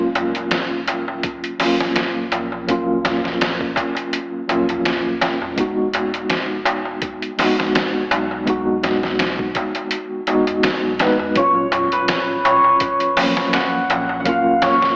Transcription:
Already playing: D#1 F#3 A#3 C#4 F4
0.15 closed hi-hat, darbuka tek, darbuka dum
0.35 closed hi-hat, darbuka tek
0.51 snare, closed hi-hat, darbuka tek
0.87 closed hi-hat, darbuka tek
1.08 darbuka tek
1.23 kick, closed hi-hat, darbuka tek
1.44 closed hi-hat
1.59 D#1 F#3 A#3 C#4, snare, open hi-hat, darbuka tek
1.63 F4
1.80 snare, darbuka tek
1.96 snare, closed hi-hat, darbuka tek
2.32 A#1, closed hi-hat, darbuka tek
2.52 darbuka tek
2.67 F#3 A#3 C#4 F4, kick, closed hi-hat, darbuka tek
3.05 snare, closed hi-hat, darbuka tek, darbuka dum
3.24 snare, darbuka tek
3.41 snare, closed hi-hat, darbuka tek
3.61 kick
3.76 kick, closed hi-hat, darbuka tek
3.95 closed hi-hat, darbuka tek
4.13 closed hi-hat, darbuka tek
4.48 A#1 F#3 A#3 C#4, closed hi-hat, darbuka tek
4.52 F4
4.69 closed hi-hat, darbuka tek, darbuka dum
4.85 snare, closed hi-hat, darbuka tek
5.21 D#1, snare, closed hi-hat, darbuka tek
5.42 darbuka tek, darbuka dum
5.56 E1 G#3 B3 D#4, kick, closed hi-hat, darbuka tek
5.61 F#4
5.93 closed hi-hat, darbuka tek, darbuka dum
6.14 closed hi-hat, darbuka tek
6.30 snare, closed hi-hat, darbuka tek
6.65 closed hi-hat, darbuka tek
6.85 darbuka tek
7.02 kick, closed hi-hat, darbuka tek
7.22 closed hi-hat
7.37 E1 G#3 B3 D#4 F#4, snare, open hi-hat, darbuka tek
7.59 snare, darbuka tek
7.75 snare, closed hi-hat, darbuka tek
8.11 B1, closed hi-hat, darbuka tek
8.31 darbuka tek
8.45 G#3 B3 D#4, kick, closed hi-hat, darbuka tek
8.50 F#4
8.83 snare, closed hi-hat, darbuka tek, darbuka dum
9.03 snare, darbuka tek
9.19 snare, closed hi-hat, darbuka tek
9.39 kick
9.55 kick, closed hi-hat, darbuka tek
9.75 closed hi-hat, darbuka tek
9.91 closed hi-hat, darbuka tek
10.27 G#3 B3 D#4 F#4, closed hi-hat, darbuka tek
10.47 closed hi-hat, darbuka tek, darbuka dum
10.63 snare, closed hi-hat, darbuka tek
10.84 B1
10.99 G#1 G#3 B3 D#4 B4, snare, closed hi-hat, darbuka tek
11.19 darbuka tek, darbuka dum
11.35 D#1 A#2 F#3 C#4 C#5, kick, closed hi-hat, darbuka tek
11.39 F4
11.72 closed hi-hat, darbuka tek, darbuka dum
11.92 B4, closed hi-hat, darbuka tek
12.08 snare, closed hi-hat, darbuka tek
12.45 C#5, closed hi-hat, darbuka tek
12.64 darbuka tek
12.80 kick, closed hi-hat, darbuka tek
13.00 closed hi-hat
13.16 D#1 F#3 A#3 C#4, snare, open hi-hat, darbuka tek
13.20 F3
13.37 snare, darbuka tek
13.53 F#5, snare, closed hi-hat, darbuka tek
13.89 A#1, closed hi-hat, darbuka tek
14.09 darbuka tek
14.20 F#5
14.25 F#3 A#3 C#4 F5, kick, closed hi-hat, darbuka tek
14.29 F4
14.62 C#5, snare, closed hi-hat, darbuka tek, darbuka dum
14.82 snare, darbuka tek

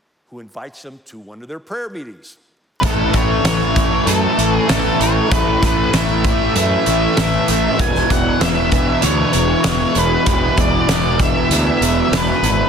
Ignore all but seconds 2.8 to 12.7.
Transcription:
2.82 A1 A2 E3 A3 A4, kick, closed hi-hat
3.13 A1 E3 A3 C#5, kick, closed hi-hat
3.44 A1 A2 E3 A3 C#5, snare, closed hi-hat
3.75 E3 A3, kick, closed hi-hat
4.06 F#2 A2 E3 A3 A4, closed hi-hat
4.37 A1 E3 A3, closed hi-hat
4.53 G#4
4.68 A1 A2 E3 A3 A4, snare, closed hi-hat
5.00 A1 E3 A3 C#5, closed hi-hat
5.30 A1 A2 E3 A3 B4, kick, closed hi-hat
5.61 A1 E3 A3, kick, closed hi-hat
5.65 B4
5.93 A1 A2 E3 A3 E5, snare, closed hi-hat
6.24 E3 A3, kick, closed hi-hat
6.55 F#2 A2 E3 A3 E5, closed hi-hat
6.86 A1 E3 A3, closed hi-hat
7.17 A1 A2 E3 A3 E5, snare, closed hi-hat
7.48 A1 E3 A3, closed hi-hat
7.78 E1 E2 B2 E3 G#5, kick, closed hi-hat
7.95 snare
8.10 E1 B2 E3 F#5, kick, closed hi-hat
8.40 E1 E2 B2 E3 E5, snare, closed hi-hat
8.71 B2 E3, kick, closed hi-hat
9.01 D2 E2 B2 E3 C#5, closed hi-hat
9.33 E1 B2 E3, closed hi-hat
9.64 E1 E2 B2 E3, snare, closed hi-hat
9.95 E1 B2 E3 B4, closed hi-hat
10.26 E1 E2 B2 E3 B4, kick, closed hi-hat
10.57 E1 B2 E3 D5, kick, closed hi-hat
10.87 E1 E2 B2 E3, snare, closed hi-hat
11.19 B2 E3 E5, kick, closed hi-hat
11.49 D2 E2 B2, closed hi-hat
11.54 E3 E5
11.81 E1 E3, closed hi-hat
11.85 B2
12.11 E1 E2 B2, snare, closed hi-hat
12.16 E3 B4
12.42 G#1 B2 E3, closed hi-hat

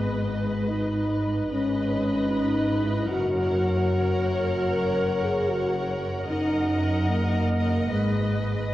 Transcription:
Already playing: G#1 G#2 G#3 B4 D#5
0.70 D#4
1.49 G#1 G#2 C#4 B4 D#5
2.29 D#4
2.83 E4
3.10 F#1 F#2 F#4 A#4 C#5 F#5
4.71 A#4
5.23 G#4
5.49 F#4
6.29 F#1 F#2 D#4 A#4 D#5 F#5
7.09 A#3
7.90 G#1 G#2 G#3 B4 D#5
8.70 D#5

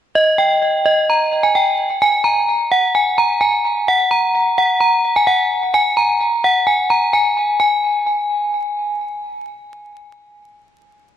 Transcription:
0.15 D#5
0.38 G5
0.86 D#5
1.10 A#5
1.43 G#5
1.55 G5
2.02 G#5
2.24 A#5
2.72 F#5
2.95 G#5
3.18 A#5
3.41 G#5
3.88 F#5
4.11 A#5
4.58 F#5
4.80 A#5
5.16 G#5
5.27 F#5
5.74 G#5
5.97 A#5
6.44 F#5
6.67 G#5
6.90 A#5
7.13 G#5
7.60 G#5

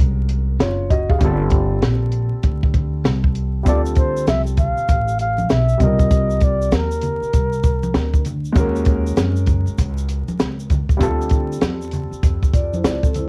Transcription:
Already playing: G#3 C#4 F#4 A#4
0.00 C2
0.29 closed hi-hat
0.59 F#1 F4 C#5, snare, closed hi-hat
0.90 F#4 D#5, kick, closed hi-hat
1.10 G#4 F5, kick
1.19 G1 G3 C4 F4, kick, closed hi-hat
1.25 A4
1.50 kick, closed hi-hat
1.82 A#1, snare, closed hi-hat
2.12 closed hi-hat
2.32 muted upright bass stroke
2.43 D2, kick, closed hi-hat
2.63 kick
2.74 kick, closed hi-hat
3.04 C2, snare, closed hi-hat
3.24 kick
3.35 closed hi-hat
3.63 D2 G3 C4, kick, closed hi-hat, shaker
3.67 F4 A4 D5
3.86 shaker
3.95 C5, kick, closed hi-hat, shaker
4.17 shaker
4.27 C2 E5, snare, closed hi-hat, high conga, shaker
4.47 shaker
4.57 F5, kick, closed hi-hat, low conga, shaker
4.77 muted upright bass stroke, shaker
4.88 A1, kick, closed hi-hat, shaker
5.08 shaker
5.19 F5, closed hi-hat, shaker
5.38 high conga, shaker
5.49 B1 E5, snare, closed hi-hat, shaker
5.69 shaker
5.78 C2 G3 C4, kick, closed hi-hat, low conga, shaker
5.82 F4 A#4 D#5
5.99 kick, shaker
6.11 kick, closed hi-hat, shaker
6.30 shaker
6.40 D5, kick, closed hi-hat, shaker
6.62 shaker
6.71 D#2 A#4, snare, closed hi-hat, high conga, shaker
6.91 shaker
7.01 closed hi-hat, low conga, shaker
7.21 muted upright bass stroke, shaker
7.33 C2, kick, closed hi-hat, shaker
7.52 shaker
7.63 kick, closed hi-hat, shaker
7.83 high conga, shaker
7.94 D2, snare, closed hi-hat, shaker
8.14 kick, shaker
8.25 closed hi-hat, low conga, shaker
8.45 shaker
8.53 D#2 G#3 C#4 F#4, kick, closed hi-hat
8.57 A#4, shaker
8.76 shaker
8.85 kick, closed hi-hat, shaker
9.07 shaker
9.17 F#2, snare, closed hi-hat, high conga, shaker
9.36 shaker
9.46 kick, closed hi-hat, low conga, shaker
9.67 muted upright bass stroke, shaker
9.78 C#2, kick, closed hi-hat, shaker
9.98 shaker
10.09 closed hi-hat, shaker
10.28 muted upright bass stroke, high conga, shaker
10.39 C#2, snare, closed hi-hat, shaker
10.59 shaker
10.70 kick, closed hi-hat, low conga, shaker
10.89 kick, shaker
10.97 D2 G3 C4 F4, kick, closed hi-hat
11.02 A4, shaker
11.21 shaker
11.29 kick, closed hi-hat, shaker
11.53 shaker
11.61 E2, snare, closed hi-hat, high conga, shaker
11.82 shaker
11.92 closed hi-hat, low conga, shaker
12.11 muted upright bass stroke, shaker
12.23 F2, kick, closed hi-hat, shaker
12.43 kick, shaker
12.54 F4 D5, kick, closed hi-hat, shaker
12.74 E4 C5, high conga, shaker
12.84 C#2 F4 D5, snare, closed hi-hat, shaker
13.03 C4 A4, kick, shaker
13.15 E4 C5, closed hi-hat, low conga, shaker

